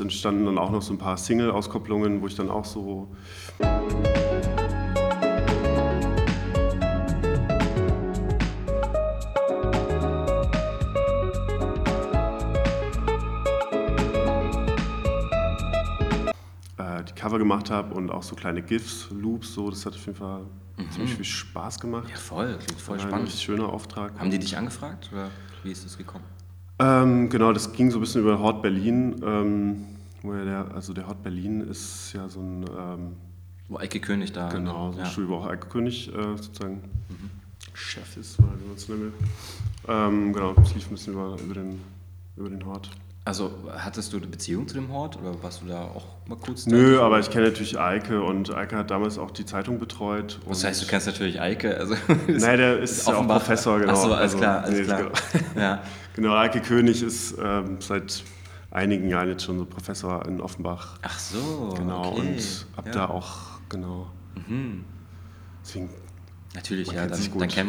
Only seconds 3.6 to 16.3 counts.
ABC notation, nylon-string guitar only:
X:1
M:4/4
L:1/16
Q:"Swing 16ths" 1/4=113
K:none
V:1 name="Nylon-string guitar"
e z2 ^c2 ^F z A z2 c z e z2 c- | ^c ^F z A z2 c z e z2 A z e z F | z ^F z ^G z2 ^c z ^d z2 c2 F z G | z2 ^c z ^d z2 c2 ^F z ^G z2 c z |
e z2 ^c2 ^G z A z2 c z e z2 c- | ^c ^G z A z2 c z e z2 e z G z e |]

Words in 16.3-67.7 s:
äh, die Cover gemacht habe und auch so kleine GIFs, Loops, so. Das hat auf jeden Fall mhm. ziemlich viel Spaß gemacht. Ja, voll, klingt voll spannend. Ein schöner Auftrag. Haben die dich angefragt oder wie ist das gekommen? Ähm, genau, das ging so ein bisschen über Hort Berlin. Ähm, der, also der Hort Berlin ist ja so ein. Ähm, wo Eike König da. Genau, so ein ja. Wo auch Eike König äh, sozusagen mhm. Chef ist, oder wie man es nennt. Ähm, genau, es lief ein bisschen über, über, den, über den Hort. Also hattest du eine Beziehung zu dem Hort oder warst du da auch mal kurz? Nö, aber ich kenne natürlich Eike und Eike hat damals auch die Zeitung betreut. Das heißt, du kennst natürlich Eike? Also, Nein, der ist, ist ja auch Professor, genau. Achso, alles also, klar, alles nee, klar. Genau. ja. genau, Eike König ist ähm, seit einigen Jahren jetzt schon so Professor in Offenbach. Ach so, Genau, okay. und ab ja. da auch, genau. Mhm. Deswegen Natürlich, ja, dann, dann, kennt